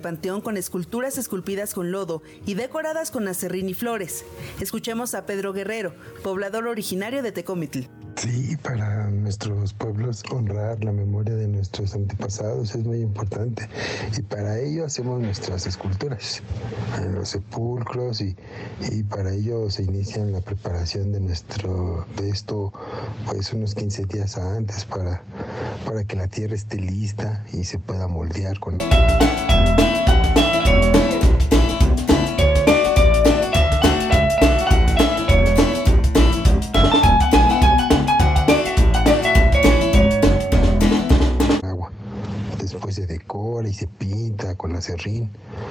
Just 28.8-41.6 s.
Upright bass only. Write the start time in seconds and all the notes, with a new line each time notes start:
28.92 A1
29.37 muted upright bass stroke
29.49 E1
29.95 muted upright bass stroke
30.07 A1
30.53 muted upright bass stroke
30.65 E1
31.11 muted upright bass stroke
31.23 A1
31.52 A1
31.81 B1
31.98 muted upright bass stroke
32.10 C#2
32.38 D2
32.85 muted upright bass stroke
32.97 A1
33.43 muted upright bass stroke
33.55 D2
33.83 D2
34.00 muted upright bass stroke
34.13 C#2
34.30 muted upright bass stroke
34.41 B1
34.71 A1
35.16 muted upright bass stroke
35.29 E1
35.74 muted upright bass stroke
35.87 A1
36.04 muted upright bass stroke
36.16 A1
36.33 muted upright bass stroke
36.45 G#1
36.62 muted upright bass stroke
36.74 F#1
36.91 muted upright bass stroke
37.04 E1
37.21 muted upright bass stroke
37.33 A1
37.62 B1
37.91 C#2
38.20 D2
38.65 muted upright bass stroke
38.77 A1
39.23 muted upright bass stroke
39.35 A1
39.53 muted upright bass stroke
39.64 A1
39.81 muted upright bass stroke
39.94 G#1
40.10 muted upright bass stroke
40.23 F#1
40.40 muted upright bass stroke
40.52 E1
40.99 muted upright bass stroke
41.11 B1
41.56 muted upright bass stroke